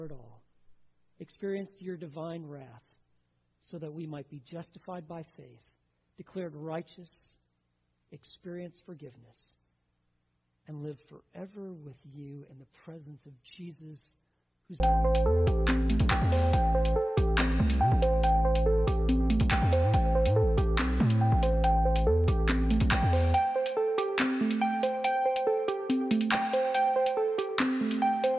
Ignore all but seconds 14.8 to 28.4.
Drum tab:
HH |x--x--x-x-xx--o-|x--x--x-x--x--x-|x--x--x-x-xx--x-|x--x--x-x--x--x-|
CP |--------x---x---|--------x-------|------------x---|--------x-------|

HH |x--x--x-x-xx--o-|x--x--x-x--x--x-|x--x--x-x-xx--x-|x--x--x-x--x--x-|
CP |--------x---x---|--------x-------|------------x---|--------x-------|